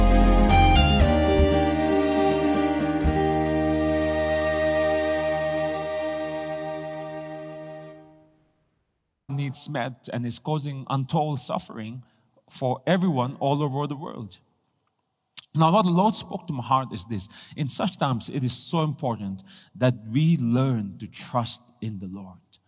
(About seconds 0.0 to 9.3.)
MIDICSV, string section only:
0, 0, Header, 1, 2, 480
1, 0, Start_track
1, 0, Key_signature, -3, "major"
1, 0, Tempo, 511117
1, 941, Time_signature, 4, 2, 24, 8
1, 8723, End_track
2, 0, Start_track
2, 0, Title_t, "String section"
2, 0, Program_c, 0, 48
2, 0, Note_on_c, 0, 53, 85
2, 0, Note_on_c, 0, 63, 78
2, 0, Note_on_c, 0, 68, 89
2, 924, Note_off_c, 0, 63, 0
2, 924, Note_off_c, 0, 68, 0
2, 926, Note_off_c, 0, 53, 0
2, 940, Note_on_c, 0, 58, 78
2, 943, Note_on_c, 0, 67, 99
2, 945, Note_on_c, 0, 51, 77
2, 2840, Note_off_c, 0, 67, 0
2, 2841, Note_off_c, 0, 51, 0
2, 2841, Note_off_c, 0, 58, 0
2, 2849, Note_on_c, 0, 63, 74
2, 2851, Note_on_c, 0, 67, 93
2, 2852, Note_on_c, 0, 51, 83
2, 7366, Note_off_c, 0, 63, 0
2, 7368, Note_off_c, 0, 67, 0
2, 7369, Note_off_c, 0, 51, 0
2, 8723, End_track
0, 0, End_of_file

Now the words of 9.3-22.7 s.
needs met, and it's causing untold suffering for everyone all over the world. Now, what the Lord spoke to my heart is this in such times, it is so important that we learn to trust in the Lord.